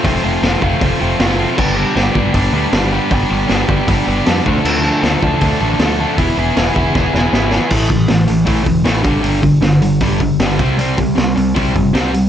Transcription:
<<
  \new Staff \with { instrumentName = "Distorted electric guitar" } { \time 4/4 \key e \phrygian \tempo 4 = 156 <f a c' f'>8 <f a c' f'>8 <f a c' f'>8 <f a c' f'>8 <f a c' f'>8 <f a c' f'>8 <f a c' f'>8 <f a c' f'>8 | <g b d' g'>8 <g b d' g'>8 <g b d' g'>8 <g b d' g'>8 <g b d' g'>8 <g b d' g'>8 <g b d' g'>8 <g b d' g'>8 | <g b d' g'>8 <g b d' g'>8 <g b d' g'>8 <g b d' g'>8 <g b d' g'>8 <g b d' g'>8 <g b d' g'>8 <d f a d' a'>8 | <d f a d' a'>8 <d f a d' a'>8 <d f a d' a'>8 <d f a d' a'>8 <d f a d' a'>8 <d f a d' a'>8 <d f a d' a'>8 <d f a d' a'>8 |
<e b e' gis'>8 <e b e' gis'>8 <e b e' gis'>8 <e b e' gis'>8 <e b e' gis'>8 <e b e' gis'>8 <e b e' gis'>8 <e b e' gis'>8 | \key a \minor <a, e a>8 <a, e>8 <a, e>8 <a, e>8 <a, e a>8 <a, e>8 <a, e a>8 <g, d g>8 | <g, d g>8 <g, d>8 <g, d>8 <g, d>8 <g, d g>8 <g, d>8 <g, d g>8 <c g c'>8 | <c g c'>8 <c g>8 <c g>8 <c g>8 <c g c'>8 <c g>8 <c g c'>8 <c g>8 | }
  \new Staff \with { instrumentName = "Picked electric bass" } { \clef bass \time 4/4 \key e \phrygian f,,8 f,,8 f,,8 f,,8 f,,8 f,,8 fis,,4 | g,,4 g,,8 g,,8 g,,8 d,8 g,,4 | g,,8 g,,8 g,,8 g,,8 g,,8 g,,8 f,8 d,8 | d,4 d,8 d,8 d,8 a,,8 d,4 |
e,,8 e,,8 e,,8 e,,8 e,,8 e,,8 gis,,4 | \key a \minor a,,8 a,,8 a,,8 a,,8 a,,8 e,,8 a,,8 g,,8 | g,,4 g,,4 g,,4 g,,8 c,8 | c,8 c,8 c,8 c,8 c,8 g,,8 c,4 | }
  \new DrumStaff \with { instrumentName = "Drums" } \drummode { \time 4/4 <hho bd>4 <hho sn>8 bd8 <hho bd>4 <hho sn>4 | <cymc bd>4 <hho sn>8 bd8 <hho bd>4 <hho sn>4 | <hho bd>4 <hho sn>8 bd8 <hho bd>4 <hho sn>8 bd8 | cymc4 <hho sn>8 bd8 <hho bd>4 <hho sn>4 |
<hho bd>4 <hho sn>8 bd8 <bd sn>8 sn8 sn8 sn8 | <cymc bd>8 <hho bd>8 <hho sn>8 hho8 <hho bd>8 <hho bd>8 <hho sn>8 <hho bd>8 | hho8 <hho bd>8 <hho sn>8 hho8 <hho bd>8 <hho bd>8 <hho sn>8 <hho bd>8 | hho8 <hho bd>8 <hho sn>8 hho8 <hho bd>8 <hho bd>8 <hho sn>8 hho8 | }
>>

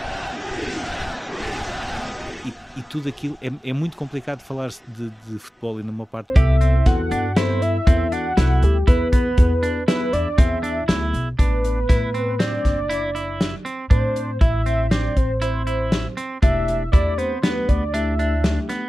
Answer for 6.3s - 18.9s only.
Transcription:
<<
  \new Staff \with { instrumentName = "Analog synth lead" } { \time 5/4 \key a \dorian \tempo 4 = 119 e''4 fis''4 c''8 e''4 fis''4 g'8 | b'8 b'4. b'8 d''8 e''4. r8 | b'2 d''2~ d''8 r8 | c''4 e''4 d''8 c''8 c''4. r8 |
e''4 d''8 c''8 b'8 d''8 e''4. r8 | }
  \new Staff \with { instrumentName = "Tine electric piano" } { \time 5/4 \key a \dorian <b e' a'>4 <b e' a'>4 <b e' a'>4 <b e' a'>4 <b e' a'>4 | <b e' gis'>4 <b e' gis'>4 <b e' gis'>4 <b e' gis'>4 <b e' gis'>4 | r1 r4 | r1 r4 |
<a d' g'>4 <a d' g'>4 <a d' g'>4 <a d' g'>4 <a d' g'>4 | }
  \new Staff \with { instrumentName = "Clean electric guitar" } { \time 5/4 \key a \dorian g'8 c'4 d'8 e'4 c'8 d'8 e'4 | e'8 b4 d'8 e'4 c'8 d'8 e'4 | d'4 e'8 c'8 c'4 e'8 e'4 c'8 | d'4 e'8 c'8 c'4 e'8 e'4 c'8 |
d'4 e'8 b8 b4 d'8 d'4 b8 | }
  \new Staff \with { instrumentName = "Upright bass" } { \clef bass \time 5/4 \key a \dorian c,4 e,8 g,4. e,4 c,8 d,8 | e,4 e,4. e,16 r16 e,4 d,8 b,,8 | a,,4 a,4. fis,,2 r8 | a,4 a,,4. a,,2 r8 |
e,,4 e,4. d,2 r8 | }
  \new DrumStaff \with { instrumentName = "Drums" } \drummode { \time 5/4 <hh bd>8 hh8 <hh bd sn>8 hh8 <hh sn>8 hh8 <hh bd>8 hh8 <hh sn>8 hh8 | <hh bd>8 <hh bd>8 <hh bd>8 hh8 <hh sn>8 hh8 <hh bd>8 hh8 <hh sn>8 hh8 | <hh bd>8 hh8 <hh bd sn>8 hh8 <hh sn>8 <hh bd sn>8 hh8 hh8 <hh sn>8 hh8 | <hh bd>8 hh8 <hh bd>8 hh8 <hh sn>8 <hh bd>8 hh8 hh8 <hh sn>8 hh8 |
<hh bd>8 hh8 <hh bd>8 hh8 <hh sn>8 <hh bd>8 hh8 hh8 <hh sn>8 <hh sn>8 | }
>>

